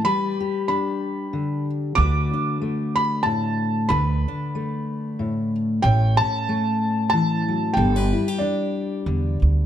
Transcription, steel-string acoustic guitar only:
0.05 G3 B4
0.40 G4
0.69 D4
1.33 D3
1.96 D3 A3 D4 F#4 B4
2.33 D4
2.62 A3
3.25 A2
3.90 D3 B4
4.28 D4
4.55 A3
5.19 A2
5.84 A2 C#5
6.21 C#4
6.49 A3
7.13 E3
7.48 F#3
7.77 G3 A4
7.96 B4
8.13 E4
8.28 G4
8.41 D4
9.07 D3

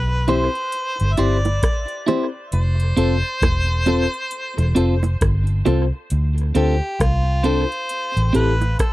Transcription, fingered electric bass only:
Already playing: B1
1.01 G1
1.19 G1
2.53 F1
2.97 F1
3.42 E1
4.58 E1
4.77 F1
5.21 G1
5.66 C2
6.12 D2
6.56 D2
7.00 C2
8.17 A1
8.35 A1

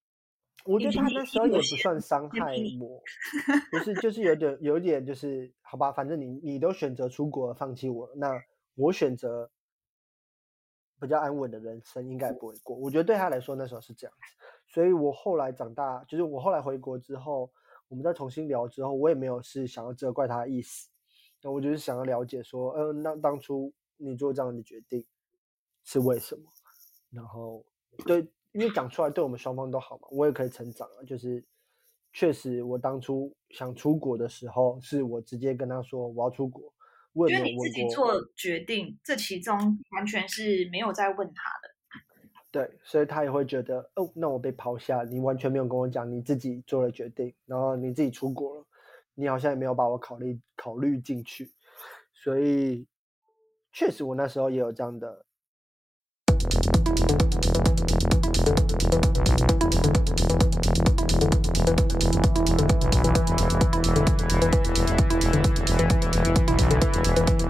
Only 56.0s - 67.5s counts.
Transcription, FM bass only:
56.40 E1
56.51 E1
56.63 E1
56.86 E1
56.97 E1
57.09 E1
57.32 E1
57.43 E1
57.55 E1
57.78 E1
57.89 E1
58.00 E1
58.23 E1
58.34 E1
58.46 F1
58.69 E1
58.80 E1
58.92 E1
59.15 B1
59.26 B1
59.38 B1
59.61 E1
59.72 E1
59.84 E1
60.07 E1
60.18 E1
60.30 E1
60.52 E1
60.63 E1
60.75 E1
60.98 E1
61.09 E1
61.21 E1
61.44 E1
61.55 E1
61.67 E1
61.90 E1
62.01 E1
62.13 F1
62.36 E1
62.47 E1
62.58 E1
62.81 B1
62.92 B1
63.04 B1
63.27 E1
63.38 E1
63.50 E1
63.73 E1
63.84 E1
63.96 E1
64.19 E1
64.30 E1
64.42 E1
64.64 E1
64.75 E1
64.87 E1
65.10 E1
65.21 E1
65.33 E1
65.56 E1
65.67 E1
65.79 F1
66.02 E1
66.13 E1
66.25 E1
66.48 B1
66.59 B1
66.71 B1
66.94 E1
67.04 E1
67.16 E1
67.39 E1

